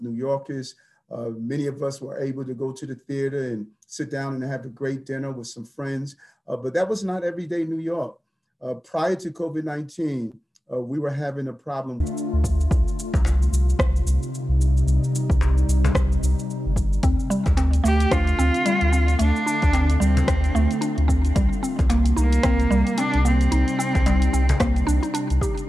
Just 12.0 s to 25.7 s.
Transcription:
Already playing: ambient pad D3 A3 D4 F4
12.06 shaker
12.18 shaker
12.33 sub bass D2
12.44 kick, shaker
12.61 shaker
12.71 sub bass C2, ambient pad C3, kick, shaker
12.88 shaker
12.99 shaker
13.14 sub bass C2, kick, cajon slap, shaker
13.25 cajon slap, shaker
13.42 shaker
13.52 sub bass C2, shaker
13.68 ambient pad G3, shaker
13.79 sub bass C2, ambient pad D#4, kick, cross-stick, shaker
13.96 shaker
14.06 sub bass C2, shaker
14.23 shaker
14.35 shaker
14.49 sub bass C2
14.61 shaker
14.77 shaker
14.86 sub bass C2, shaker
15.04 shaker
15.15 shaker
15.30 sub bass C2, kick, shaker
15.41 cajon slap, shaker
15.58 shaker
15.68 sub bass C2, shaker
15.85 cajon bass, shaker
15.95 sub bass C2, kick, cross-stick, cajon slap, shaker
16.12 shaker
16.23 sub bass C2, shaker
16.39 shaker
16.50 shaker
16.66 sub bass G1
16.76 kick, shaker
16.93 shaker
17.03 sub bass D2, ambient pad D3, synth pluck C4, kick, closed hi-hat, shaker
17.20 shaker
17.30 synth pluck G3, shaker
17.37 ambient pad A3
17.46 sub bass D2, kick, cajon slap, closed hi-hat, shaker
17.57 synth pluck C4, cajon slap, closed hi-hat, shaker
17.73 closed hi-hat, shaker
17.84 sub bass D2, synth pluck A3, cello G4, shaker
18.00 closed hi-hat, shaker
18.11 sub bass D2, synth pluck D4, cello F4, kick, cross-stick, closed hi-hat, shaker
18.27 closed hi-hat, shaker
18.39 sub bass D2, synth pluck C4, shaker
18.54 ambient pad D4, closed hi-hat, shaker
18.66 synth pluck G3, closed hi-hat, shaker
18.81 sub bass D2, closed hi-hat
18.93 synth pluck C4, shaker
18.98 ambient pad F4
19.08 closed hi-hat, shaker
19.19 sub bass D2, synth pluck A3, cello D4, closed hi-hat, shaker
19.36 shaker
19.46 synth pluck D4, shaker
19.62 sub bass D2, kick, closed hi-hat, shaker
19.73 synth pluck C4, cajon slap, closed hi-hat, shaker
19.90 closed hi-hat, shaker
20.00 sub bass D2, synth pluck G3, cello C4, shaker
20.17 cajon bass, closed hi-hat, shaker
20.28 sub bass D2, synth pluck C4, kick, cross-stick, cajon slap, closed hi-hat, shaker
20.44 closed hi-hat, shaker
20.55 sub bass D2, synth pluck A3, shaker
20.71 closed hi-hat, shaker
20.81 synth pluck D4, closed hi-hat, shaker
20.97 sub bass D2, closed hi-hat
21.08 synth pluck C4, kick, shaker
21.25 closed hi-hat, shaker
21.35 sub bass C2, ambient pad C3, synth pluck G3, kick, closed hi-hat, shaker
21.53 ambient pad G3, shaker
21.63 synth pluck C4, shaker
21.79 sub bass C2, kick, cajon slap, closed hi-hat, shaker
21.90 synth pluck A#3, cajon slap, closed hi-hat, shaker
22.06 closed hi-hat, shaker
22.16 sub bass C2, cello A#3, synth pluck D#4, shaker
22.33 closed hi-hat, shaker
22.43 sub bass C2, synth pluck C4, ambient pad D#4, kick, cross-stick, closed hi-hat, shaker
22.60 closed hi-hat, shaker
22.71 sub bass C2, synth pluck G3, shaker
22.87 closed hi-hat, shaker
22.98 synth pluck C4, cello D4, closed hi-hat, shaker
23.14 sub bass C2, closed hi-hat
23.25 synth pluck A#3, cello C4, shaker
23.41 closed hi-hat, shaker
23.52 sub bass C2, synth pluck D#4, closed hi-hat, shaker
23.68 closed hi-hat, shaker
23.79 synth pluck C4, shaker
23.95 sub bass C2, kick, cajon slap, closed hi-hat, shaker
24.06 synth pluck G3, cajon slap, closed hi-hat, shaker
24.22 closed hi-hat, shaker
24.33 sub bass C2, synth pluck C4, shaker
24.49 cajon bass, closed hi-hat, shaker
24.60 sub bass C2, synth pluck A#3, kick, cross-stick, cajon slap, closed hi-hat, shaker
24.76 closed hi-hat, shaker
24.87 sub bass C2, synth pluck D4, shaker
25.03 synth pluck D#4, closed hi-hat, shaker
25.14 synth pluck D4, closed hi-hat, shaker
25.30 sub bass C2, closed hi-hat, shaker
25.41 synth pluck G4, kick, shaker
25.58 closed hi-hat, shaker

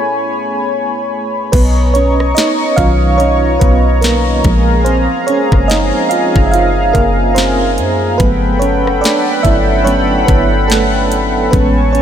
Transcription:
Already playing: fm electric piano A3 B3 C#4 E4 G#4, analog synth pad A3 C#5 G#5 B5
1.52 808-style bass B1, fm electric piano B3 B4, analog synth pad C#5 D#5 A#5 C#6, kick, closed hi-hat, crash
1.94 fm electric piano C#4 C#5, closed hi-hat
2.20 cross-stick
2.35 fm electric piano D#4 D#5, snare, closed hi-hat
2.76 808-style bass B1, fm electric piano D#3 F#3 C#4 F4 F5, kick, closed hi-hat
3.18 fm electric piano C#4 C#5, closed hi-hat
3.60 808-style bass B1, fm electric piano B3 B4, kick, closed hi-hat
4.01 fm electric piano A#3 A#4, snare, closed hi-hat
4.44 808-style bass A#1, fm electric piano F3 G#3 A#3, analog synth pad G#4 F5 G#5, kick, closed hi-hat
4.85 fm electric piano C4 C5, closed hi-hat
5.27 fm electric piano C#4 C#5, closed hi-hat
5.52 808-style bass F#1, kick, cross-stick
5.68 fm electric piano D#4 D#5, snare, closed hi-hat
6.09 fm electric piano F4 F5, closed hi-hat
6.36 808-style bass F#1, kick
6.45 fm electric piano E5
6.51 fm electric piano F4 F5, closed hi-hat
6.93 808-style bass F#1, fm electric piano A#3 A#4, kick, closed hi-hat
7.35 fm electric piano C4 C5, snare, closed hi-hat
7.78 808-style bass F#2, closed hi-hat
8.18 808-style bass G1, fm electric piano F#3 A3 B3 B4, analog synth pad A4 F#5 G5 B5, kick, closed hi-hat
8.59 fm electric piano C#4 C#5, closed hi-hat
8.86 808-style bass F#1, cross-stick
9.01 fm electric piano D4 D5, snare, closed hi-hat
9.43 808-style bass G1, fm electric piano E4 E5, kick, closed hi-hat
9.84 fm electric piano F#3 A3 B3 C#4 C#5, closed hi-hat
10.26 808-style bass G1, fm electric piano B3 B4, kick, closed hi-hat
10.68 fm electric piano A3 A4, snare, closed hi-hat
11.12 closed hi-hat
11.51 808-style bass A1, fm electric piano G#3 B3 C#4 B4, analog synth pad C#5 G#5 A5 C#6, kick, closed hi-hat
11.93 fm electric piano C#4 C#5, closed hi-hat

